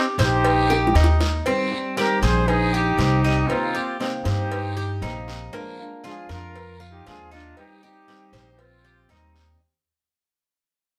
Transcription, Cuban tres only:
0.00 0.17 G4 medium
0.19 0.68 C5 medium
0.70 0.95 G4 medium
0.96 1.45 D#4 medium
1.46 1.96 C4 medium
1.98 2.22 G4 medium
2.23 2.72 C5 medium
2.74 3.23 G4 medium
3.24 3.74 D#4 medium
3.75 4.24 G4 medium
4.25 4.75 C5 medium
4.77 5.02 G4 medium
5.02 5.52 D#4 medium
5.53 6.02 A#3 medium
6.04 6.29 F4 medium
6.29 6.79 A#4 medium
6.80 7.30 F4 medium
7.31 7.81 D#4 medium
7.83 8.32 G4 medium
8.33 8.82 C5 medium
8.85 9.09 G4 medium
9.10 9.59 D#4 medium

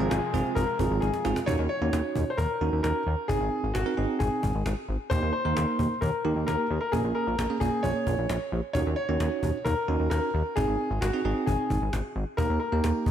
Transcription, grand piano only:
0.00 0.12 A#4 loud
0.10 0.57 G#4 medium
0.55 1.03 A#4 medium
1.01 1.33 G#4 medium
1.46 1.52 C#5 loud
1.69 2.33 C#5 loud
2.30 2.38 C5 medium
2.37 2.81 A#4 loud
2.83 3.26 A#4 medium
3.28 3.71 G#4 medium
3.74 4.21 F#4 medium
4.19 4.84 G#4 medium
5.10 5.31 C5 medium
5.33 5.98 C5 medium
6.01 6.45 A#4 medium
6.47 6.79 A#4 medium
6.81 6.93 A#4 medium
6.92 6.97 G#4 medium
7.15 7.62 A#4 medium
7.60 7.84 G#4 medium
7.83 8.48 C#5 loud
8.73 8.79 C#5 loud
8.96 9.67 C#5 loud
9.65 10.07 A#4 medium
10.10 10.57 A#4 medium
10.56 10.98 G#4 medium
11.01 11.48 F#4 medium
11.46 12.11 G#4 medium
12.37 12.58 A#4 medium
12.60 13.11 A#4 medium

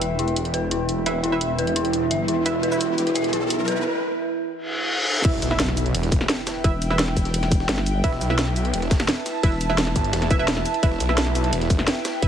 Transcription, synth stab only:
1.06 1.14 E4 medium
1.06 1.14 B4 medium
1.06 1.14 E5 loud
1.32 1.44 E4 medium
1.32 1.44 B4 medium
1.32 1.44 E5 loud
2.46 2.53 E4 medium
2.46 2.53 B4 medium
2.46 2.53 E5 loud
2.72 2.84 E4 medium
2.72 2.84 B4 medium
2.72 2.84 E5 loud
5.25 5.32 E4 loud
5.25 5.32 B4 medium
5.25 5.32 E5 loud
5.51 5.63 E4 medium
5.51 5.63 B4 medium
5.51 5.63 E5 loud
6.64 6.72 E4 medium
6.64 6.72 B4 medium
6.64 6.72 E5 loud
6.90 7.02 E4 medium
6.90 7.02 B4 medium
6.90 7.02 E5 loud
8.04 8.11 E4 loud
8.04 8.11 B4 medium
8.04 8.11 E5 loud
8.30 8.42 E4 loud
8.30 8.42 B4 medium
8.30 8.42 E5 loud
9.43 9.51 E4 loud
9.43 9.51 B4 medium
9.43 9.51 E5 loud
9.70 9.82 E4 medium
9.70 9.82 B4 medium
9.70 9.82 E5 loud
10.31 10.37 E4 medium
10.31 10.37 B4 medium
10.31 10.37 E5 loud
10.39 10.81 E4 loud
10.39 10.81 B4 medium
10.39 10.81 E5 loud
10.83 10.90 E4 medium
10.83 10.90 B4 medium
10.83 10.90 E5 loud
11.09 11.21 E4 medium
11.09 11.21 B4 medium
11.09 11.21 E5 loud
12.22 12.28 E4 medium
12.22 12.28 B4 medium
12.22 12.28 E5 loud

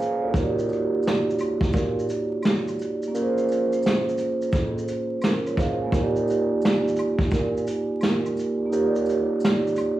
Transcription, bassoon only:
0.00 0.21 C#2 medium
0.22 0.34 D2 medium
0.35 1.00 D#2 loud
1.74 2.06 A#2 medium
3.14 3.79 A#2 loud
4.53 4.86 F2 medium
5.58 5.78 G#2 loud
5.93 6.58 D#2 loud
7.32 7.65 A#2 medium
8.72 9.37 D#2 loud

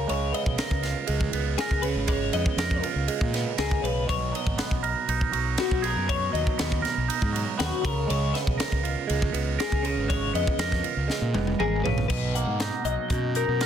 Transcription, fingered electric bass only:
0.10 0.32 C#2 medium
0.46 0.58 B1 medium
0.71 0.93 C#2 loud
1.09 1.31 C#2 loud
1.33 1.56 C#2 medium
1.71 1.93 C#2 loud
1.95 2.29 G#1 medium
2.33 2.45 F2 medium
2.57 2.80 F2 medium
2.96 3.07 C#2 medium
3.21 3.44 A#2 medium
3.58 3.81 C#2 medium
3.83 4.06 B1 medium
4.10 4.32 B1 medium
4.46 4.58 G#1 medium
4.71 4.94 B1 loud
5.08 5.31 B1 medium
5.34 5.56 B1 medium
5.71 5.94 B1 medium
5.96 6.30 F#2 medium
6.34 6.45 D#2 medium
6.60 6.82 D#2 medium
6.97 7.08 B1 medium
7.22 7.44 G#2 loud
7.60 7.71 D#2 medium
7.85 8.07 C#2 medium
8.10 8.32 C#2 medium
8.47 8.58 B1 medium
8.72 8.94 C#2 medium
9.10 9.32 C#2 loud
9.34 9.57 C#2 medium
9.72 9.94 C#2 medium
9.97 10.30 G#1 medium
10.34 10.45 F2 medium
10.58 10.81 F2 medium
10.97 11.08 C#2 medium
11.22 11.33 A#2 medium
11.34 11.57 F1 medium
11.60 11.82 G#1 medium
11.84 12.07 A#1 medium
12.10 12.43 B1 medium
12.46 12.69 G#2 medium
12.84 12.96 B1 medium
13.10 13.43 B2 medium
13.48 13.66 B2 medium

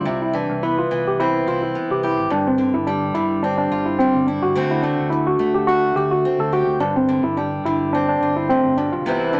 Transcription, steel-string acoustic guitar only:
0.00 0.63 G3 medium
0.00 0.66 C4 medium
0.00 1.46 E4 medium
0.05 0.34 C3 medium
0.33 0.90 E3 medium
0.63 1.74 B3 medium
0.91 2.28 E3 medium
1.20 2.61 C4 medium
1.48 2.03 E4 medium
1.75 2.28 B3 medium
2.03 2.28 G4 medium
2.30 4.52 G2 medium
2.58 3.14 D3 medium
2.87 3.99 G3 medium
3.15 4.54 D3 medium
3.44 4.56 C4 medium
3.72 4.28 F4 medium
4.00 4.56 G3 medium
4.28 4.56 E4 medium
4.55 7.07 D3 medium
4.55 4.82 A3 medium
4.55 5.12 C4 medium
4.55 5.67 F#4 medium
4.83 5.38 A3 medium
5.12 muted steel-string acoustic guitar stroke medium
5.39 6.77 A3 medium
5.68 5.96 F#4 medium
5.97 6.52 F#4 medium
6.25 7.12 C4 medium
6.53 6.78 G4 medium
6.80 9.02 G2 medium
7.09 7.65 D3 medium
7.37 9.07 G3 medium
7.66 9.06 D3 medium
7.95 9.08 C4 medium
8.22 9.03 F4 medium
8.50 8.77 A2 medium
8.78 9.05 B2 medium
9.06 9.34 C3 medium
9.06 9.32 E3 medium
9.06 9.39 B3 medium
9.06 9.39 C4 medium
9.06 9.39 E4 medium
9.33 9.39 E3 medium

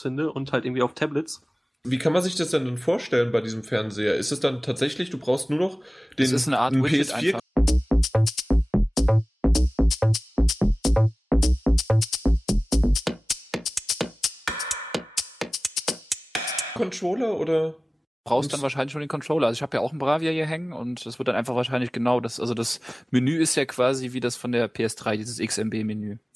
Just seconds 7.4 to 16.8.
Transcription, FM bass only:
7.57 7.65 A1 medium
7.68 7.77 B1 medium
7.91 8.01 A1 medium
8.15 8.24 A2 medium
8.50 8.59 A1 medium
8.74 8.82 E1 medium
8.97 9.06 A1 medium
9.08 9.18 A2 medium
9.44 9.53 A1 medium
9.55 9.65 B1 medium
9.79 9.88 A1 medium
10.02 10.12 A2 medium
10.38 10.46 A1 medium
10.61 10.70 E1 medium
10.85 10.93 A1 medium
10.96 11.05 A2 medium
11.32 11.40 A1 medium
11.43 11.52 B1 medium
11.66 11.76 A1 medium
11.90 11.99 A2 medium
12.26 12.34 A1 medium
12.49 12.57 E1 medium
12.72 12.81 A1 medium
12.84 12.93 G1 medium

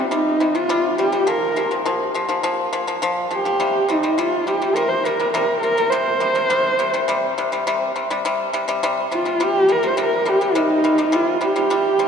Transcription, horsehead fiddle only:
0.00 0.12 C4 medium
0.13 0.56 D#4 medium
0.55 0.98 F4 loud
0.99 1.31 G4 medium
1.29 1.87 A#4 medium
3.33 3.92 G4 medium
3.91 4.20 D#4 medium
4.18 4.48 F4 medium
4.46 4.77 G4 medium
4.75 4.90 A#4 medium
4.88 5.05 C5 medium
5.04 5.33 A#4 medium
5.33 5.61 A#4 medium
5.61 5.91 A#4 loud
5.90 7.65 C5 medium
9.13 9.44 F4 medium
9.42 9.73 G4 loud
9.72 9.88 A#4 medium
9.87 10.00 C5 medium
10.02 10.30 A#4 medium
10.29 10.58 G4 medium
10.56 11.17 D#4 medium
11.15 11.44 F4 medium
11.43 12.08 G4 medium

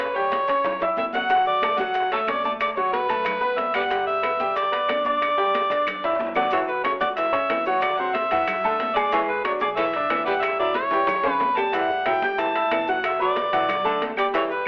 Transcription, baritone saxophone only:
6.52 6.69 E3 loud
6.84 7.02 F#3 medium
7.18 7.35 E3 medium
7.50 7.76 E3 medium
7.99 8.16 F#3 medium
8.32 8.49 E3 medium
8.65 8.91 D3 medium
9.13 9.30 E3 medium
9.44 9.61 F#3 medium
9.77 9.95 E3 medium
10.10 10.36 E3 medium
10.59 10.76 F#3 medium
10.91 11.08 E3 medium
11.23 11.50 C#3 medium
11.74 11.91 E3 medium
12.07 12.24 F#3 medium
12.38 12.55 E3 medium
12.71 12.98 E3 medium
13.21 13.38 F#3 medium
13.52 13.70 E3 medium
13.85 14.11 D3 medium
14.34 14.51 E3 medium

